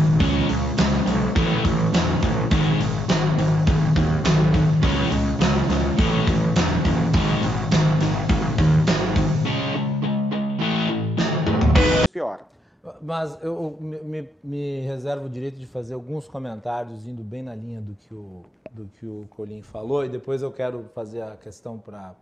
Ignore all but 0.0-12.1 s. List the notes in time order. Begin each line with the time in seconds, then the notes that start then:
Already playing: G#1 G#2 D#3
0.20 C#2 C#3 G#3 C#4, kick, open hi-hat
0.49 C#2 C#3 G#3, open hi-hat
0.78 C#2 C#3 G#3, snare, open hi-hat
0.93 snare
1.06 B1 C#3 G#3, open hi-hat
1.35 A1 A2 E3 A3, kick, open hi-hat
1.65 A1 A2 E3, kick, open hi-hat
1.93 E1 A2 E3, snare, open hi-hat
2.23 A1 A2 E3, kick, open hi-hat
2.51 G#1 G#2 D#3 G#3, kick, open hi-hat
2.80 G#1 G#2 D#3, open hi-hat
3.09 G#1 G#2 D#3, snare, open hi-hat
3.38 G#1 G#2 D#3, open hi-hat
3.67 G#1 G#2 D#3, kick, open hi-hat
3.96 D#2 G#2 D#3, kick, open hi-hat
4.24 B1 G#2 D#3, snare, open hi-hat
4.54 G#2 D#3, kick, open hi-hat
4.83 C#2 C#3 G#3 C#4, kick, open hi-hat
5.11 C#2 C#3 G#3, open hi-hat
5.40 C#2 C#3 G#3, snare, open hi-hat
5.69 C#2 C#3 G#3, snare, open hi-hat
5.98 A1 A2 E3 A3, kick, open hi-hat
6.27 A1 A2 E3, kick, open hi-hat
6.56 E1 A2 E3, snare, open hi-hat
6.85 F#1 A2 E3, kick, open hi-hat
7.14 G#1 G#2 D#3 G#3, kick, open hi-hat
7.43 G#1 G#2 D#3, open hi-hat
7.71 G#1 G#2 D#3, snare, open hi-hat
8.01 G#1 G#2 D#3, snare, open hi-hat
8.29 G#1 G#2 D#3, kick, open hi-hat
8.58 D#2 G#2 D#3, kick, open hi-hat
8.87 G#1 G#2 D#3, snare, open hi-hat
9.16 G#2 D#3, kick, open hi-hat
9.45 C#3 G#3 C#4
9.75 C#3 G#3
10.03 C#3 G#3
10.32 C#3 G#3
10.61 A2 E3 A3
10.89 A2 E3
11.17 A2 E3, snare
11.47 A2 E3, mid tom
11.61 floor tom
11.74 G#1 G#2 D#3 G#3 D#4 G#4 B4, kick, crash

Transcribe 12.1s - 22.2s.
pior. Mas eu me, me- reservo o direito de fazer alguns comentários indo bem na linha do que o, do que o Colim falou e depois eu quero fazer a questão para